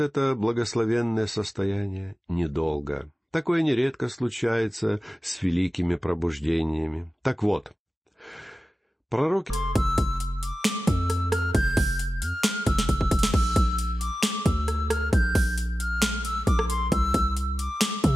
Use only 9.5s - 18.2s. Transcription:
Already playing: F1
9.53 C6, closed hi-hat
9.75 F1 E6, kick, closed hi-hat
9.98 F1, kick, closed hi-hat
10.20 closed hi-hat
10.42 D6, closed hi-hat
10.64 finger snap, snare, closed hi-hat
10.87 F2 E6, kick, closed hi-hat
11.10 cross-stick, closed hi-hat
11.32 F6, cross-stick, closed hi-hat
11.54 F1 G6, kick, closed hi-hat
11.77 F1, kick, open hi-hat
11.99 closed hi-hat
12.21 F2 F6, closed hi-hat
12.43 finger snap, snare, closed hi-hat
12.66 F1 E6, kick, closed hi-hat
12.78 snare
12.89 F1 E6, kick, closed hi-hat
13.01 kick
13.11 kick, closed hi-hat
13.19 closed hi-hat
13.23 snare, closed hi-hat
13.34 A#1 E6, kick, crash
13.56 A#1, kick, closed hi-hat
13.78 closed hi-hat
14.00 D6, closed hi-hat
14.23 finger snap, snare, closed hi-hat
14.46 D2 E6, kick, closed hi-hat
14.68 cross-stick, closed hi-hat
14.90 F6, cross-stick, closed hi-hat
15.13 A#1 G6, kick, closed hi-hat
15.35 A#1, kick, open hi-hat
15.58 closed hi-hat
15.80 F6, closed hi-hat
16.02 finger snap, snare, closed hi-hat
16.25 E6, closed hi-hat
16.46 A#1 D6, kick, closed hi-hat
16.59 cross-stick
16.70 C6, closed hi-hat
16.92 C2 E6, kick, closed hi-hat
17.14 C2, kick, closed hi-hat
17.37 closed hi-hat
17.59 D6, closed hi-hat
17.81 finger snap, snare, closed hi-hat
18.04 C3 E6, kick, closed hi-hat

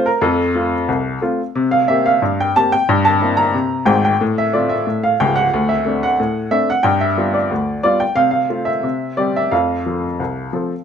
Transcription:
0.06 A#4
0.21 F2 A4
0.55 A3 C4 F4
0.88 C2
1.22 A3 C4 F4
1.55 C3
1.71 F5
1.88 A#3 C4 G4 E5
2.06 F5
2.22 G2
2.40 G5
2.56 A#3 C4 G4 A5
2.72 G5
2.89 G2
3.05 A5
3.21 A#3 C4 E4
3.37 A#5
3.54 C3
3.85 G#1 G#2 G5
4.05 G5
4.21 A2
4.38 E5
4.53 A3 C4 F4 D5
4.69 E5
4.87 A2
5.04 F5
5.20 C#1 C#2 G5
5.36 F#5
5.54 D2
5.69 E5
5.85 A3 C4 D4
6.03 F#5
6.20 A2
6.51 A3 C4 D4 E5
6.70 F#5
6.83 G2 G5
7.01 E5
7.17 G3 B3 F4
7.34 D5
7.51 D2
7.83 G3 B3 F4 D5
8.00 G5
8.16 C3 F5
8.31 F5
8.49 A3 C4 F4
8.65 E5
8.83 C3
9.17 G3 C4 G4 D5
9.36 E5
9.51 F2 F5
9.86 F3 C4 A4
10.20 C2
10.53 F3 C4 A4

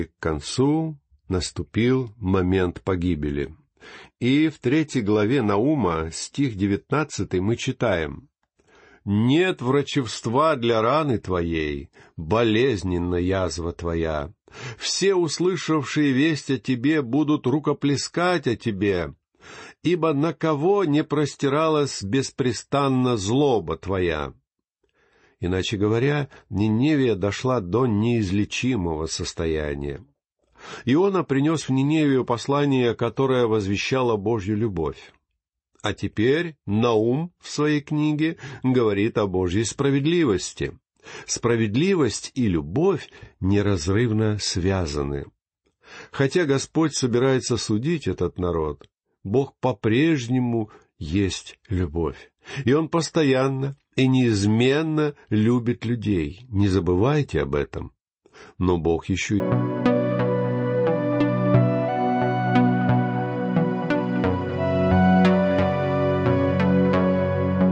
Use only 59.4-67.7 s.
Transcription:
Already playing: B2 F#3 D4 B4 C#5
59.52 B2
59.86 B3 D5
60.19 B2 B4
60.87 E3 D5
61.20 D4
61.54 B2 E5
61.88 F#5
62.22 B2
62.55 B3
62.89 B2
63.56 E3
63.90 D4
64.24 F#2 C#3
64.57 E5
64.91 F#2 F#5
65.25 F#3 D5
65.58 F#2
66.26 B2 C#5
66.60 A3 B4
66.93 F#2 C#5
67.61 F#2

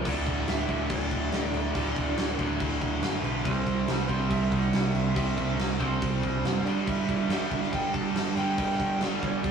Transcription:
0.03 D1 D2 A2 D3, kick, crash
0.07 D5
0.26 D1, kick, crash
0.47 D1 E5, snare, crash
0.67 D1 D2 A2 D3, kick, crash
0.89 D1 D5, kick, crash
1.11 D1, kick, crash
1.32 D1, snare, crash
1.52 D1 D5, crash
1.73 D1 D2 A2 D3, kick, crash
1.96 D1, kick, crash
2.16 D1, snare, crash
2.38 D1 D2 A2 D3, kick, crash
2.60 D1, kick, crash
2.82 D1, kick, crash
3.02 F#1, snare, crash
3.23 B1 B4, crash
3.44 C2 C3 G3 C4 C5, kick, crash
3.67 C2, kick, crash
3.87 C2, snare, crash
4.05 C4 B4
4.09 C2 C3 G3, kick, crash
4.30 C2 E5, kick, crash
4.52 C2 F#5, kick, crash
4.72 C2, snare, crash
4.93 C2 E5, crash
5.15 C2 C3 G3 C4 E5, kick, crash
5.38 C2, kick, crash
5.58 C2, snare, crash
5.79 C2 C3 G3 C4 C5, kick, crash
6.02 C2, kick, crash
6.23 C2, kick, crash
6.43 F#1, snare, crash
6.65 G1 G2 D3 G3 D5, crash
6.87 G1 E5, kick, crash
7.09 G1, kick, crash
7.28 G1 G2 D3 G3, snare, crash
7.51 G1, kick, crash
7.63 snare
7.73 G1 G5, kick, crash
7.94 G1 A5, kick, crash
8.15 G1, snare, crash
8.35 G1 G2 D3 G3 G5, crash
8.58 G1 G5, kick, crash
8.80 G1, kick, crash
9.00 G1 G2 D3 G3, snare, crash
9.22 G1 D5, kick, crash
9.44 G1, kick, crash

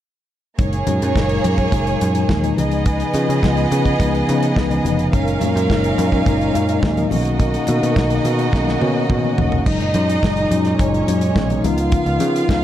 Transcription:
0.58 F#1 A#2 F#3 G#3 A#3 D#4 G#4 C#5, kick, closed hi-hat
0.73 closed hi-hat
0.87 F#2 A#2 F#3 G#3 D#4, closed hi-hat, muted conga
1.02 F#2, closed hi-hat
1.15 F#1 A#2 F#3 G#3 D#4, kick, snare, high conga
1.29 closed hi-hat
1.44 F#2, closed hi-hat, muted conga
1.58 kick, closed hi-hat
1.72 F#1 A#2 F#3 G#3 D#4, kick, closed hi-hat, muted conga
1.87 closed hi-hat
2.01 F#2 A#2 F#3 G#3 D#4, closed hi-hat
2.15 closed hi-hat
2.29 D#2, kick, snare, high conga
2.43 A#2 F#3 G#3 D#4, closed hi-hat, high conga
2.57 C#2 C#3 F3 B3 D#4 G#4 D#5, closed hi-hat, high conga
2.71 closed hi-hat
2.86 kick, closed hi-hat
3.00 closed hi-hat
3.13 C#3 F3 B3 F4, closed hi-hat, muted conga
3.29 C#3, closed hi-hat
3.42 C#2 C#3 F3 B3 F4, kick, snare, high conga
3.57 closed hi-hat
3.71 C#3, closed hi-hat, muted conga
3.85 kick, closed hi-hat
3.99 C#2 C#3 F3 B3 D#4, kick, closed hi-hat, muted conga
4.15 closed hi-hat
4.28 C#3 F3 B3 D#4 F5, closed hi-hat
4.43 closed hi-hat
4.56 C#2 D#5, kick, snare, high conga
4.70 C#3 F3 B3 D#4, closed hi-hat, high conga
4.85 F1 B4, closed hi-hat, high conga
4.99 closed hi-hat
5.12 F#1 A#2 F#3 G#3 C#4 D#4 A#4 F5, kick, closed hi-hat
5.28 closed hi-hat
5.41 F#2 A#2 F#3 G#3 A#3, closed hi-hat, muted conga
5.56 F#2, closed hi-hat
5.69 F#1 A#2 F#3 G#3 D#4, kick, snare, high conga
5.84 closed hi-hat
5.98 F#2, closed hi-hat, muted conga
6.12 kick, closed hi-hat
6.26 F#1 A#2 F#3 G#3 D#4, kick, closed hi-hat
6.41 closed hi-hat
6.54 F#2 A#2 F#3 G#3 D#4, closed hi-hat
6.69 closed hi-hat
6.83 D#2, kick, snare, high conga
6.97 A#2 F#3 G#3 D#4, closed hi-hat, high conga
7.11 B1 B2 C#3 D#3 A#3 C#4 D#4 F#4 D#5, open hi-hat, high conga
7.25 closed hi-hat
7.40 kick, closed hi-hat
7.54 closed hi-hat
7.67 B2 D#3 A#3 D#4, closed hi-hat, muted conga
7.83 B2, closed hi-hat
7.95 B1 B2 D#3 A#3 D#4, kick, snare, high conga
8.10 closed hi-hat
8.25 B2, closed hi-hat, muted conga
8.39 closed hi-hat
8.52 B1 B2 D#3 A#3 C#4, kick, snare
8.68 snare
8.80 B2 D#3 A#3 C#4 C#5, high tom
8.96 D#5
9.10 B2 F#5, kick, mid tom, high conga
9.23 B2 D#3 A#3 C#4, high conga
9.38 F1 F#5, floor tom, high conga
9.52 floor tom
9.65 F#1 A#2 F#3 G#3 D#4 D#5, kick, crash
9.80 F#1, closed hi-hat
9.94 F#2, closed hi-hat, muted conga
10.09 closed hi-hat
10.22 F#1 A#2 F#3 G#3 D#4, kick, snare, high conga
10.37 closed hi-hat
10.51 F#2 A#2 F#3 G#3 D#4, closed hi-hat, muted conga
10.65 snare, closed hi-hat
10.79 F#1 C#4 C#5, kick, closed hi-hat, muted conga
10.93 A#2 F#3 G#3 D#4, closed hi-hat
11.08 F#2, closed hi-hat
11.21 closed hi-hat
11.36 B1, kick, snare, high conga
11.50 A#2 F#3 G#3 D#4, closed hi-hat, high conga
11.64 C#2 C#3 D#3 F3 B3 D#4 F4 F5, closed hi-hat, high conga
11.78 closed hi-hat
11.92 kick, closed hi-hat
12.06 C#2, closed hi-hat
12.20 C#3, closed hi-hat, muted conga
12.36 closed hi-hat
12.49 C#2 C#3 F3 B3 D#4, kick, snare, high conga

